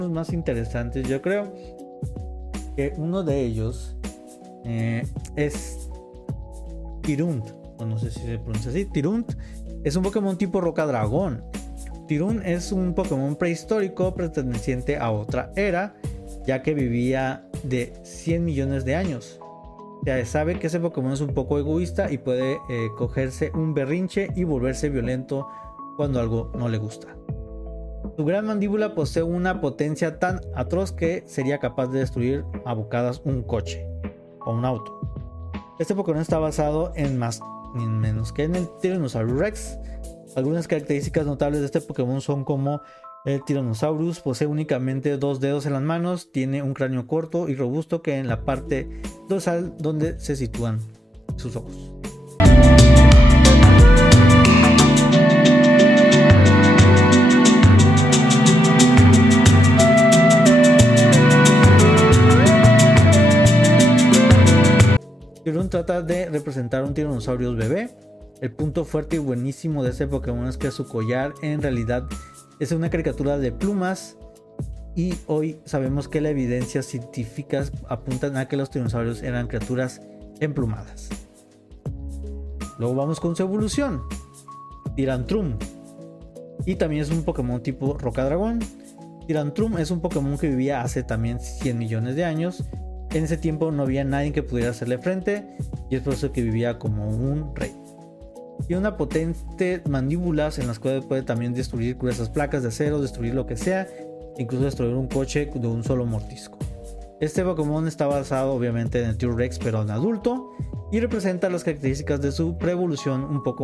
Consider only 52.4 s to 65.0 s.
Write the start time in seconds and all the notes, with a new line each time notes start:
Already playing: D4
52.45 C2 E3 B3 D5, kick, cabasa
52.63 cabasa
52.78 A3, closed hi-hat, darbuka dum, cabasa
52.96 darbuka ka, cabasa
53.12 D3, finger snap, kick, cabasa
53.30 cabasa
53.45 A3 C5, closed hi-hat, darbuka ka, darbuka tek, cabasa
53.63 mid tom, darbuka ka, darbuka tek, cabasa
53.78 G1 E3 B4, kick, cabasa
53.97 cabasa
54.12 B3, closed hi-hat, mid tom, darbuka dum, cabasa
54.29 C2, cabasa
54.45 E2 A3, finger snap, cabasa
54.63 darbuka tek, cabasa
54.78 D3, closed hi-hat, darbuka tek, cabasa
54.96 G1, cabasa
55.12 E3 G3 D4 F#4 D5, cabasa
55.30 cabasa
55.45 B3, cabasa
55.64 cabasa
55.79 A3, cabasa
55.97 cabasa
56.12 D3, cabasa
56.30 mid tom, cabasa
56.45 A3 B4, cabasa
56.63 cabasa
56.78 E3, mid tom, cabasa
56.97 cabasa
57.12 B3, cabasa
57.30 cabasa
57.45 A3, cabasa
57.63 mid tom, cabasa
57.79 C3 D3 A3 B3 G4, cabasa
57.97 cabasa
58.12 A3, cabasa
58.30 cabasa
58.45 E3, cabasa
58.64 cabasa
58.79 B3, cabasa
58.97 mid tom, cabasa
59.12 A3, cabasa
59.31 cabasa
59.46 D3, mid tom, cabasa
59.64 cabasa
59.78 A3 E5, cabasa
59.97 cabasa
60.13 E3, cabasa
60.30 cabasa
60.45 D3 G3 B3 E4 F#4 D5, cabasa
60.64 cabasa
60.79 A3, darbuka dum, cabasa
60.96 darbuka ka, cabasa
61.12 D3 C5, cabasa
61.17 B4
61.30 cabasa
61.45 A3, darbuka ka, cabasa
61.63 mid tom, darbuka ka, darbuka tek, cabasa
61.79 E3 A4, cabasa
61.97 darbuka ka, cabasa
62.11 B3, mid tom, darbuka dum, cabasa
62.29 darbuka tek, cabasa
62.46 A3 E5, cabasa
62.63 darbuka tek, darbuka dum, cabasa
62.79 D3, cabasa
62.96 mid tom, darbuka tek, cabasa
63.05 E5
63.12 B2 G3 A3 D4 D5, cabasa
63.31 cabasa
63.45 E3, darbuka dum, cabasa
63.63 darbuka ka, cabasa
63.78 B3, cabasa
63.98 cabasa
64.12 A3 C5, darbuka ka, darbuka tek, cabasa
64.30 mid tom, darbuka ka, darbuka tek, cabasa
64.45 D3 B4, cabasa
64.65 cabasa
64.79 A3, mid tom, darbuka dum, cabasa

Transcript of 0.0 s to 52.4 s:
los más interesantes. Yo creo que uno de ellos eh, es Tirunt, o no sé si se pronuncia así. Tirunt es un Pokémon tipo Roca Dragón. Tirun es un Pokémon prehistórico perteneciente a otra era, ya que vivía de 100 millones de años. Se sabe que ese Pokémon es un poco egoísta y puede eh, cogerse un berrinche y volverse violento cuando algo no le gusta. Su gran mandíbula posee una potencia tan atroz que sería capaz de destruir a bocadas un coche o un auto. Este Pokémon está basado en más ni menos que en el Tyrannosaurus Rex. Algunas características notables de este Pokémon son como el Tyrannosaurus posee únicamente dos dedos en las manos, tiene un cráneo corto y robusto que en la parte dorsal donde se sitúan sus ojos.